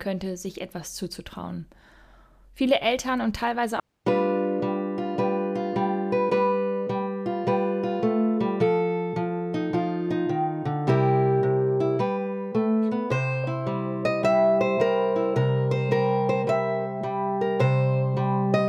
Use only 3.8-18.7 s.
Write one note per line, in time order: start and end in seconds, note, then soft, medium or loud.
4.06 4.62 G3 medium
4.06 6.31 D4 medium
4.06 4.97 F4 medium
4.06 5.18 B4 medium
4.62 5.18 G3 medium
4.98 5.55 F4 soft
5.18 5.75 G3 medium
5.18 6.11 B4 medium
5.55 6.34 F4 medium
5.76 6.30 G3 medium
6.12 6.30 B4 medium
6.31 6.88 G3 medium
6.31 7.46 B4 medium
6.89 7.46 G3 medium
7.26 7.82 F4 medium
7.47 8.02 G3 medium
7.47 8.58 B4 medium
7.83 8.58 F4 medium
8.03 8.39 A3 medium
8.40 8.61 G3 medium
8.60 9.15 F3 medium
8.60 10.87 A4 medium
9.16 9.72 F3 medium
9.54 10.09 D#4 medium
9.73 10.29 F3 medium
9.73 10.84 F4 medium
10.10 10.84 D#4 medium
10.29 10.65 D#3 medium
10.65 10.86 D3 medium
10.87 11.42 C3 medium
10.87 11.98 G3 medium
10.87 11.79 E4 medium
10.87 11.98 G4 medium
10.87 11.98 A#4 medium
11.43 11.97 C3 medium
11.80 11.97 E4 soft
11.99 12.54 G3 medium
11.99 13.10 B4 medium
12.55 12.91 A3 medium
12.91 13.12 B3 medium
13.10 15.35 C3 medium
13.10 14.04 C5 medium
13.47 15.15 E4 soft
13.67 14.23 G3 medium
14.05 14.24 D#5 medium
14.23 14.80 G3 medium
14.23 14.60 E5 loud
14.61 15.37 C5 medium
14.80 15.91 G3 medium
14.80 15.35 A#4 medium
15.16 15.39 E4 soft
15.36 17.59 C3 medium
15.36 15.91 A#4 medium
15.71 16.27 C5 medium
15.91 16.47 G3 medium
15.91 16.84 A#4 medium
16.29 16.41 C5 medium
16.47 17.03 G3 medium
16.47 17.60 E5 medium
17.03 18.16 G3 medium
17.41 17.63 A#4 medium
17.60 18.69 C3 medium
17.60 18.51 C5 medium
18.17 18.69 G3 medium
18.54 18.69 D#5 loud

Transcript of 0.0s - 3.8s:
könnte, sich etwas zuzutrauen. Viele Eltern und teilweise